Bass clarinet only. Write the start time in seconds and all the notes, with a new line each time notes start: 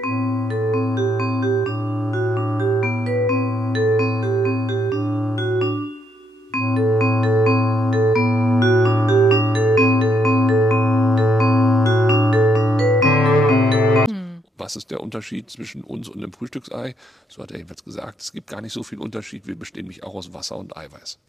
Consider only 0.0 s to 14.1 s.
0.03 A2
1.66 A2
3.29 A2
4.91 A2
6.52 A2
8.15 A2
9.78 A2
13.03 A2